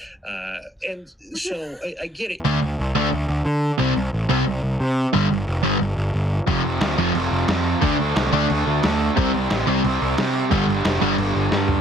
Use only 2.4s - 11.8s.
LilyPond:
<<
  \new Staff \with { instrumentName = "Distorted electric guitar" } { \clef bass \time 4/4 \key d \dorian \tempo 4 = 178 <d a d'>8 r4 <d a d'>8 r2 | <c g c'>8 r4 <c g c'>8 r2 | <g, d g>8 r4 <g, d g>8 r2 | <f, c f>8 r4 <f, c f>8 r2 |
<d a d'>8 r4 <d a d'>8 r2 | <c g c'>8 r4 <c g c'>8 r2 | <g, d g>8 r4 <g, d g>8 r2 | }
  \new Staff \with { instrumentName = "Overdriven electric guitar" } { \clef bass \time 4/4 \key d \dorian <d a d'>8 r4 <d a d'>8 r2 | <c g c'>8 r4 <c g c'>8 r2 | <g, d g>8 r4 <g, d g>8 r2 | <f, c f>8 r4 <f, c f>8 r2 |
<d a d'>8 r4 <d a d'>8 r2 | <c g c'>8 r4 <c g c'>8 r2 | <g, d g>8 r4 <g, d g>8 r2 | }
  \new Staff \with { instrumentName = "Distorted electric guitar" } { \clef bass \time 4/4 \key d \dorian r1 | r1 | r1 | <f, c f>4. <f, c f>2~ <f, c f>8 |
<d a d'>4. <d a d'>2~ <d a d'>8 | <c g c'>4. <c g c'>2~ <c g c'>8 | <g, d g>4. <g, d g>2~ <g, d g>8 | }
  \new Staff \with { instrumentName = "Picked electric bass" } { \clef bass \time 4/4 \key d \dorian d,8 d,8 c,8 d,8 d,8 d,8 d4 | c,8 c,8 a,,8 c,8 c,8 c,8 c4 | g,,8 g,,8 f,,8 g,,8 g,,8 g,,8 g,,4 | f,,8 f,,8 d,8 f,,8 f,,8 f,,8 f,4 |
d,8 d,8 c,8 d,8 d,8 d,8 d,4 | c,8 c,8 a,,8 c,8 c,8 c,8 c4 | g,,8 g,,8 f,,8 g,,8 g,,8 g,,8 g,4 | }
  \new DrumStaff \with { instrumentName = "Drums" } \drummode { \time 4/4 r4 r4 r4 r4 | r4 r4 r4 r4 | r4 r4 r4 r4 | <cymc bd>4 <cymc sn>4 cymc4 <cymc sn>4 |
<cymc bd>4 <cymc sn>4 cymc4 <cymc sn>4 | <cymc bd>4 <cymc sn>4 cymc4 <cymc sn>4 | <cymc bd>4 <cymc sn>4 cymc4 sn8 tomfh8 | }
>>